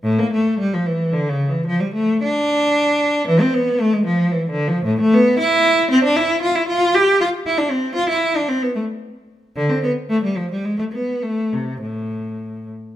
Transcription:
\new Staff \with { instrumentName = "Cello" } { \time 3/4 \key a \minor \tempo 4 = 113 a,16 bes16 a8 g16 f16 e8 \tuplet 3/2 { d8 cis8 e8 } | f16 g16 a8 d'2 | e16 c'16 b8 a16 gis16 f8 \tuplet 3/2 { e8 d8 f8 } | a,16 a16 b8 e'4 c'16 d'16 e'8 |
f'16 e'16 f'8 g'8 f'8 e'16 d'16 c'8 | f'16 e'8 d'16 c'16 b16 a8 r4 | d16 c'16 b8 a16 g16 f16 g16 gis16 a16 b8 | a8 c8 a,4. r8 | }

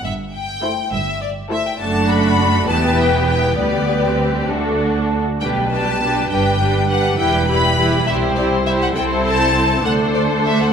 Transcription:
<<
  \new Staff \with { instrumentName = "Violin section" } { \time 6/8 \key g \major \tempo 4. = 68 e''8 g''4 e''8 d''8 e''16 g''16 | a''8 b''4 a''8 g''8 g''8 | d''4. r4. | g''8 a''4 g''4 fis''8 |
g''8 b''4 e''8 d''8 e''16 fis''16 | g''8 a''4 fis''8 d''8 e''16 fis''16 | }
  \new Staff \with { instrumentName = "Violin section" } { \time 6/8 \key g \major r4 <a' c''>8 r4 <a' c''>8 | <fis' a'>4. <g' b'>4. | <g' b'>4. <fis' a'>4 r8 | <g' b'>8 <g' b'>8 <g' b'>8 <g' b'>8 <g' b'>8 <g' b'>8 |
<g' b'>8 <g' b'>8 <g' b'>8 <g' c''>8 <g' c''>8 <g' c''>8 | <a' c''>4. <a' c''>4. | }
  \new Staff \with { instrumentName = "Viola section" } { \time 6/8 \key g \major << { r4 e'8 r4 e'8 | d'4. b4. | b8. c'8. d'4~ d'16 r16 | d'8 d'8 d'8 d'8 d'8 d'8 |
e'8 e'8 e'8 e'8 e'8 e'8 | e'4. d'4. | } \\ { r4 a8 r4 a8 | a4. e4. | g4. a4 r8 | g8 g8 g8 g8 g8 g8 |
g8 g8 g8 g8 g8 g8 | c'4. a4. | } >> }
  \new Staff \with { instrumentName = "Cello section" } { \clef bass \time 6/8 \key g \major g,4. g,4. | fis,4. e,4. | d,4. d,4 r8 | b,4. g,4. |
e,4. c,4. | c,4. d,4. | }
  \new Staff \with { instrumentName = "Double bass section" } { \clef bass \time 6/8 \key g \major g,,4. g,,4. | fis,,4. e,,4. | d,4. d,4 r8 | b,,4. g,,4. |
e,,4. c,4. | c,4. d,4. | }
>>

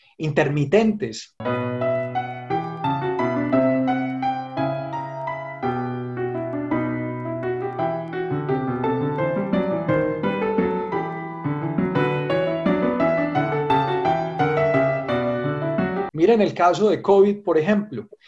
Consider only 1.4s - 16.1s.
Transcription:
<<
  \new Staff \with { instrumentName = "Grand piano" } { \time 6/8 \key e \minor \tempo 4. = 57 << { dis''8 e''8 fis''8 g''8 a''8 b''8 | e''8 fis''8 g''8 gis''8 ais''8 b''8 | g''4. b''4. | g''4. a''4.~ |
a''4. b''4. | b'8 cis''8 d''8 e''8 fis''8 a''8 | g''8 fis''16 e''16 e''8 d''4. | } \\ { b'4. g'8. fis'16 e'16 d'16 | c'4. e'4. | g'8. fis'16 e'16 d'16 dis'8. e'16 fis'16 g'16 | e'8 fis'8 g'8 a'8 c''8 d''8 |
bis'8 b'16 a'16 a'8 g'4. | fis'8. e'16 d'16 b16 cis'16 d'16 e'16 a'16 g'16 fis'16 | e'8 ais'8 g'8 fis'8. e'16 fis'16 g'16 | } >> }
  \new Staff \with { instrumentName = "Grand piano" } { \clef bass \time 6/8 \key e \minor b,4. e8 cis8 b,8 | c4. cis4. | b,4. b,4. | e8. d16 c16 b,16 c16 d16 e16 g16 fis16 e16 |
dis8 g8 fis8 e8. d16 e16 fis16 | d8 e8 fis8 e8 d8 cis8 | e8 d8 cis8 b,8 d8 fis8 | }
>>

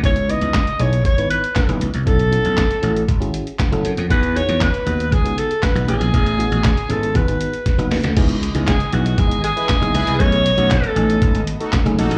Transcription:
<<
  \new Staff \with { instrumentName = "Alto saxophone" } { \time 4/4 \key cis \minor \tempo 4 = 118 cis''8 dis''4 cis''8 cis''8 b'4 r8 | a'2 r2 | b'8 cis''8 b'4 gis'8 a'8 b'8 gis'8~ | gis'4. a'8 b'4. r8 |
r4 gis'8 fis'8 gis'8 gis'4. | cis''4 a'4. r4. | }
  \new Staff \with { instrumentName = "Analog polysynth" } { \time 4/4 \key cis \minor r1 | r1 | r1 | r1 |
r2 r8. <e' gis' b'>16 r8 <e' gis' b'>8 | r2 r8. <dis' fis' a'>16 r8 <dis' fis' a'>8 | }
  \new Staff \with { instrumentName = "FM electric piano" } { \time 4/4 \key cis \minor <b dis' e' gis'>16 r16 <b dis' e' b'>8 r8 <b dis' e' gis'>16 r8 <b dis' e' b'>8 r8 <b dis' e' b'>16 r8 | <cis' e' fis' a'>16 r16 <cis' e' fis' a'>8 r8 <cis' e' fis' a'>16 r8 <cis' e' fis' gis'>8 r8 <cis' e' fis' a'>16 r8 | <b dis' fis' gis'>16 r16 <b dis' fis' gis'>8 r8 <b dis' fis' b'>16 r8 <b dis' fis' gis'>8 r8 <b dis' fis' b'>16 <b cis' e' gis'>8~ | <b cis' e' gis'>16 r16 <b cis' e' fis'>8 r8 <b cis' e' gis'>16 r16 <b dis' fis' gis'>16 <b dis' fis' gis'>8 r8 <b dis' fis' b'>16 r8 |
<b dis' e' gis'>16 r8 <b dis' e' gis'>16 r8 <b dis' e' gis'>8. r4 <b dis' e' gis'>16 r8 | <a cis' dis' gis'>16 r8 <a cis' dis' fis'>16 r8 <a cis' dis' gis''>8. r4 <a cis' dis' gis'>16 r8 | }
  \new Staff \with { instrumentName = "String section" } { \clef bass \time 4/4 \key cis \minor << { r1 | r1 | r1 | r1 |
<cis b dis''>1~ | <cis b dis''>1 | } \\ { r1 | r1 | r1 | r1 |
<e gis>1 | <fis a>1 | } >> }
  \new Staff \with { instrumentName = "Slap bass" } { \clef bass \time 4/4 \key cis \minor cis,8. cis,8 r16 b,,8 gis,,8 r8. fis,,16 cis,16 bis,,16 | b,,8. b,,8 r16 a,,8 gis,,8 r8. fis,,16 fis,16 eis,16 | e,8. e,8 r16 dis,8 cis,8 r8. b,,16 a,,16 ais,,16 | a,,8. a,,8 r16 gis,,8 gis,,8 r8. fis,,16 dis,16 d,16 |
cis,8. cis,8 r16 b,,8 gis,,8 r8. fis,,16 cis,16 bis,,16 | b,,8. b,,8 r16 a,,8 gis,,8 r8. fis,,16 ais,,16 a,,16 | }
  \new DrumStaff \with { instrumentName = "Drums" } \drummode { \time 4/4 <hh bd>16 hh16 hh16 hh16 <hc hh bd sn>16 hh16 hh16 hh16 <hh bd>16 hh16 hh16 hh16 <hc hh bd sn>16 hh16 hh16 hh16 | <hh bd>16 hh16 hh16 hh16 <hc hh bd sn>16 hh16 hh16 hh16 <hh bd>16 hh16 hh16 hh16 <hc hh bd sn>16 hh16 hh16 hh16 | <hh bd>16 hh16 hh16 hh16 <hc hh bd sn>16 hh16 hh16 hh16 <hh bd>16 hh16 hh16 hh16 <hc hh bd sn>16 hh16 hh16 hh16 | <hh bd>16 hh16 hh16 hh16 <hc hh bd sn>16 hh16 hh16 hh16 <hh bd>16 hh16 hh16 hh16 <hh bd sn>16 hh16 <hho sn>16 <hh sn>16 |
<cymc hh bd>16 hh16 hh16 hh16 <hc hh bd sn>16 hh16 hh16 hh16 <hh bd>16 hh16 hh16 hh16 <hc hh bd sn>16 hh16 hh16 hh16 | <hh bd>16 hh16 hh16 hh16 <hc hh bd sn>16 hh16 hh16 hh16 <hh bd>16 hh16 hh16 hh16 <hc hh bd sn>16 hh16 hh16 hh16 | }
>>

